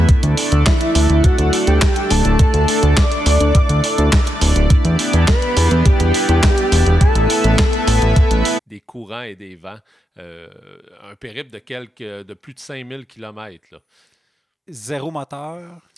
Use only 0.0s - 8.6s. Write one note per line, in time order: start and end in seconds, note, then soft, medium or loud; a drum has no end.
0.00 4.66 E4 medium
0.09 4.66 A3 medium
0.09 4.66 D4 medium
0.09 4.66 A4 medium
0.09 6.97 D5 medium
0.09 kick loud
0.09 closed hi-hat medium
0.23 0.35 D2 medium
0.23 closed hi-hat soft
0.37 open hi-hat medium
0.52 0.64 D2 medium
0.52 closed hi-hat soft
0.66 1.25 E4 medium
0.66 1.26 E5 medium
0.66 kick loud
0.66 snare loud
0.66 clap loud
0.66 closed hi-hat medium
0.81 closed hi-hat soft
0.95 1.07 D2 medium
0.95 open hi-hat medium
1.10 1.22 D2 medium
1.10 closed hi-hat soft
1.24 1.67 F#4 loud
1.24 1.67 F#5 loud
1.24 kick loud
1.24 closed hi-hat medium
1.38 1.50 D2 medium
1.38 closed hi-hat soft
1.53 open hi-hat medium
1.67 1.79 D2 medium
1.67 2.12 G4 loud
1.67 2.12 G5 loud
1.67 closed hi-hat soft
1.82 kick loud
1.82 snare loud
1.82 clap loud
1.82 closed hi-hat medium
1.96 closed hi-hat soft
2.10 2.22 D1 loud
2.10 2.39 A4 loud
2.10 2.39 A5 loud
2.10 open hi-hat medium
2.25 2.37 D1 medium
2.25 closed hi-hat soft
2.39 2.99 A4 loud
2.39 2.99 A5 loud
2.39 kick loud
2.39 closed hi-hat medium
2.54 2.66 D2 medium
2.54 closed hi-hat soft
2.68 open hi-hat medium
2.83 2.95 D2 medium
2.83 closed hi-hat soft
2.97 4.41 D5 loud
2.97 4.41 D6 loud
2.97 kick loud
2.97 snare loud
2.97 clap loud
2.97 closed hi-hat medium
3.12 closed hi-hat soft
3.26 3.38 D2 loud
3.26 open hi-hat medium
3.40 3.52 D2 medium
3.40 closed hi-hat soft
3.55 kick loud
3.55 closed hi-hat medium
3.69 3.81 D2 medium
3.69 closed hi-hat soft
3.84 open hi-hat medium
3.98 4.10 D2 medium
3.98 closed hi-hat soft
4.13 kick loud
4.13 snare loud
4.13 clap loud
4.13 closed hi-hat medium
4.27 closed hi-hat soft
4.41 4.53 D1 loud
4.41 open hi-hat medium
4.56 4.68 D1 medium
4.56 closed hi-hat soft
4.70 6.99 B3 medium
4.70 6.99 D4 medium
4.70 8.60 E4 medium
4.70 6.99 G4 medium
4.70 kick loud
4.70 closed hi-hat medium
4.85 4.96 E2 medium
4.85 closed hi-hat soft
4.99 open hi-hat medium
5.13 5.25 E2 medium
5.13 closed hi-hat soft
5.28 5.87 B4 loud
5.28 5.87 B5 loud
5.28 kick loud
5.28 snare loud
5.28 clap loud
5.28 closed hi-hat medium
5.42 closed hi-hat soft
5.57 5.69 E2 medium
5.57 open hi-hat medium
5.71 5.83 E2 medium
5.71 closed hi-hat soft
5.85 7.00 G4 loud
5.85 7.00 G5 loud
5.85 kick loud
5.85 closed hi-hat medium
6.00 6.12 E2 medium
6.00 closed hi-hat soft
6.14 open hi-hat medium
6.29 6.41 E2 medium
6.29 closed hi-hat soft
6.43 kick loud
6.43 snare loud
6.43 clap loud
6.43 closed hi-hat medium
6.58 closed hi-hat soft
6.72 6.84 E1 loud
6.72 open hi-hat medium
6.86 6.98 E1 medium
6.86 closed hi-hat soft
7.01 8.60 A3 medium
7.01 8.60 B3 medium
7.01 7.55 A4 loud
7.01 8.60 B4 medium
7.01 8.60 E5 medium
7.01 7.55 A5 loud
7.01 kick loud
7.01 closed hi-hat medium
7.15 7.27 A1 medium
7.15 closed hi-hat soft
7.30 open hi-hat medium
7.44 7.56 A1 medium
7.44 closed hi-hat soft
7.58 8.41 A4 medium
7.58 kick loud
7.58 snare loud
7.58 clap medium
7.58 closed hi-hat medium
7.73 closed hi-hat soft
7.87 7.99 A1 loud
7.87 open hi-hat medium
8.02 8.14 A1 medium
8.02 closed hi-hat soft
8.16 kick loud
8.16 closed hi-hat medium
8.31 8.43 A1 medium
8.31 closed hi-hat soft
8.45 open hi-hat medium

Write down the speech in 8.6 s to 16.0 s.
courants et des vents. un périple de plus de 5000 km. Zéro moteur?